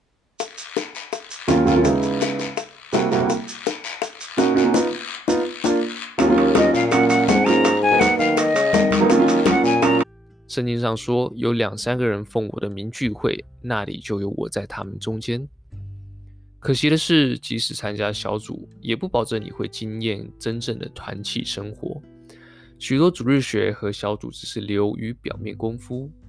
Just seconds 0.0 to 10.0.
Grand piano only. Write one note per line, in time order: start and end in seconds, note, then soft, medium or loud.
1.47 1.61 D#2 medium
1.47 1.61 F#3 medium
1.47 1.61 A#3 medium
1.47 1.61 C#4 medium
1.47 1.62 F4 medium
1.65 1.72 D#2 medium
1.65 1.72 F#3 medium
1.65 1.73 A#3 medium
1.65 1.73 C#4 medium
1.65 1.73 F4 medium
1.74 1.84 D#2 medium
1.74 1.84 F#3 medium
1.74 1.85 A#3 medium
1.74 1.85 C#4 medium
1.74 1.85 F4 medium
1.83 2.42 C#3 medium
1.83 2.42 G#3 medium
1.83 2.42 B3 medium
1.83 2.42 D#4 medium
1.83 2.43 E4 medium
2.93 3.06 C3 medium
2.93 3.06 G3 medium
2.93 3.06 A#3 medium
2.93 3.06 E4 medium
2.93 3.06 F#4 medium
3.11 3.18 C3 medium
3.11 3.18 G3 medium
3.11 3.18 A#3 medium
3.11 3.18 E4 medium
3.11 3.18 F#4 medium
3.20 3.29 C3 medium
3.20 3.30 G3 medium
3.20 3.30 A#3 medium
3.20 3.30 E4 medium
3.20 3.30 F#4 medium
4.37 4.50 B2 medium
4.37 4.51 A#3 medium
4.37 4.51 C#4 medium
4.37 4.51 D#4 medium
4.37 4.51 F#4 medium
4.54 4.62 B2 medium
4.54 4.62 A#3 medium
4.54 4.62 C#4 medium
4.54 4.62 D#4 medium
4.54 4.63 F#4 medium
4.63 4.74 B2 medium
4.63 4.74 A#3 medium
4.63 4.74 C#4 medium
4.63 4.72 D#4 medium
4.63 4.75 F#4 medium
4.74 4.86 B3 medium
4.74 4.86 D#4 medium
4.74 4.86 F4 medium
5.28 5.40 B3 medium
5.28 5.40 D#4 medium
5.28 5.40 F4 medium
5.65 5.77 A#3 medium
5.65 5.77 D4 medium
5.65 5.77 F4 medium
6.18 6.25 F#3 medium
6.18 6.26 A#3 medium
6.18 6.26 C#4 medium
6.18 6.26 F4 medium
6.29 6.48 F#3 medium
6.29 6.48 A#3 medium
6.29 6.48 C#4 medium
6.29 6.48 F4 medium
6.55 6.81 F#3 medium
6.55 6.81 A#3 medium
6.55 6.81 C#4 medium
6.55 6.82 F4 medium
6.92 7.30 F#3 medium
6.92 7.30 A#3 medium
6.92 7.31 C#4 medium
6.92 7.31 F4 medium
7.46 7.65 F#3 medium
7.46 7.65 A#3 medium
7.46 7.65 C#4 medium
7.46 7.65 F4 medium
7.91 8.42 F#3 medium
7.91 8.42 A#3 medium
7.91 8.43 B3 medium
7.91 8.43 D#4 medium
9.00 9.07 F#3 medium
9.00 9.07 A#3 medium
9.00 9.07 B3 medium
9.00 9.07 D#4 medium
9.09 9.16 F#3 medium
9.09 9.16 A#3 medium
9.09 9.16 C#4 medium
9.09 9.17 F4 medium
9.18 9.37 F#3 medium
9.18 9.38 A#3 medium
9.18 9.38 C#4 medium
9.18 9.38 F4 medium
9.46 9.71 F#3 medium
9.46 9.71 A#3 medium
9.46 9.72 C#4 medium
9.46 9.72 F4 medium
9.82 10.04 F#3 medium
9.82 10.04 A#3 medium
9.82 10.04 C#4 medium
9.82 10.04 F4 medium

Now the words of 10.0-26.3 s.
圣经上说，有两三个人奉我的名聚会，那里就有我在他们中间。可惜的是，即使参加小组，也不保证你会经验真正的团契生活。许多主日学和小组只是流于表面功夫，